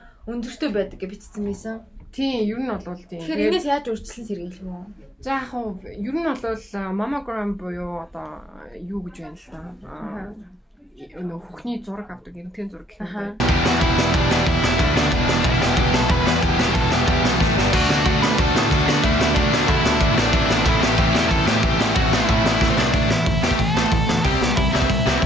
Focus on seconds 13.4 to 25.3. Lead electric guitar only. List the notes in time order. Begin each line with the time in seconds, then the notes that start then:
Already playing: G4 G5
13.64 F#4 F#5
13.80 E4 E5
14.14 D4 D5
14.47 E4 E5
14.96 D4 D5
15.46 E4 E5
15.62 G4 G5
15.79 G4 G5
15.94 A4 A5
16.11 B4 B5
16.43 G4 G5
16.74 A4 A5
16.92 G4 G5
17.73 F#4 F#5
18.23 B4 B5
18.40 A4 A5
18.87 F#4 F#5
19.03 E4 E5
19.35 D4 D5
19.67 E4 E5
20.17 D4 D5
20.66 E4 E5
20.82 G4 G5
21.15 G4 G5
21.29 A4 A5
21.46 G4 G5
21.95 F#4 F#5
22.13 E4 E5
22.70 C5
22.78 D4 D5
23.10 E4 E5
23.44 G4 G5
23.59 A4 A5
24.23 G4 G5
24.56 E4 E5
24.72 E4 E5